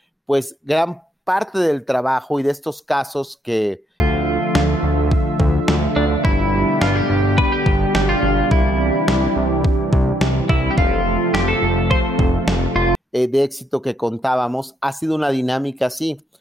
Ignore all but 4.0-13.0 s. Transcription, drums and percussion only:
4.55 snare loud
5.11 kick medium
5.40 kick medium
5.68 snare loud
6.25 kick loud
6.82 snare loud
7.38 kick medium
7.66 kick medium
7.95 snare loud
8.51 kick loud
9.08 snare loud
9.65 kick medium
9.93 kick medium
10.21 snare loud
10.49 kick medium
10.78 kick loud
11.35 snare loud
11.91 kick medium
12.19 kick medium
12.48 snare loud

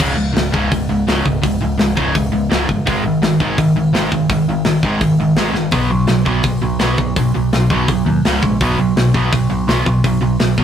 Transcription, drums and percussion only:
0.00 crash loud
0.36 snare loud
0.36 open hi-hat medium
0.54 kick medium
0.72 kick loud
0.72 open hi-hat medium
1.08 snare loud
1.08 open hi-hat medium
1.26 kick medium
1.43 kick loud
1.43 open hi-hat medium
1.79 snare medium
1.79 open hi-hat medium
1.97 kick medium
2.15 kick loud
2.15 open hi-hat medium
2.51 snare loud
2.51 open hi-hat medium
2.69 kick medium
2.87 kick loud
2.87 open hi-hat soft
3.23 snare loud
3.23 open hi-hat medium
3.40 kick medium
3.58 kick loud
3.58 open hi-hat medium
3.95 snare loud
3.95 open hi-hat soft
4.12 kick medium
4.30 kick loud
4.30 open hi-hat medium
4.65 snare loud
4.65 open hi-hat medium
4.83 kick medium
5.01 kick loud
5.01 open hi-hat medium
5.36 snare loud
5.36 open hi-hat medium
5.55 snare medium
5.71 kick loud
5.71 open hi-hat medium
6.07 snare medium
6.07 open hi-hat medium
6.26 kick medium
6.43 kick loud
6.43 open hi-hat medium
6.79 snare loud
6.79 open hi-hat medium
6.98 kick medium
7.16 kick loud
7.16 open hi-hat medium
7.53 snare loud
7.53 open hi-hat medium
7.70 kick medium
7.88 kick loud
7.88 open hi-hat medium
8.25 snare loud
8.25 open hi-hat medium
8.43 kick medium
8.61 kick loud
8.61 open hi-hat medium
8.97 snare loud
8.97 open hi-hat medium
9.14 kick medium
9.33 kick loud
9.33 open hi-hat medium
9.69 snare loud
9.69 open hi-hat medium
9.86 kick medium
10.04 kick loud
10.04 open hi-hat medium
10.40 snare loud
10.40 open hi-hat medium
10.58 kick medium

